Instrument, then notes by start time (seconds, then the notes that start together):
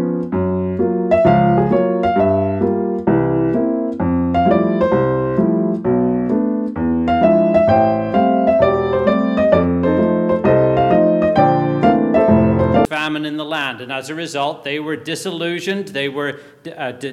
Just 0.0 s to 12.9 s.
upright piano
Already playing: F3 B3 C#4
0.32 F#2
0.79 F#3 A#3 F4
1.11 E5
1.25 C#2 F3 F5
1.58 G#4
1.70 F#3 A#3 F4 C#5
2.03 F5
2.16 G2 E5
2.61 G3 A#3 F4
3.07 C2 E3
3.54 A#3 C4 E4
4.00 F2
4.34 F5
4.45 F3 G3 A3 E4
4.51 D5
4.81 C5
4.92 C2
5.37 F3 G3 A3 E4
5.84 B1 B2
6.29 A3 B3 D4
6.76 E2
7.08 F5
7.21 F3 G#3 D4 E4 E5
7.54 E5
7.68 A1 C5 E5 G5
8.13 G3 A3 C4 F5
8.47 E5
8.59 E1 D5
8.63 G4
8.93 C5
9.05 G3 A3 C4 D5
9.37 D#5
9.52 F2 A4 D5
9.83 D#4 A4 C5
9.98 F3 A3 D#4
10.29 C5
10.44 C2 A4 C5 D#5
10.77 F5
10.90 F3 A3 D#4 D#5
11.22 D#5
11.36 A#1 D3 C5 D5 G5
11.82 E3 A3 A#3 C4 D4 F5
12.14 A4 C5 E5
12.28 F1 A2
12.59 C5
12.74 E3 A3 A#3 C4 D4 A4 D5 F5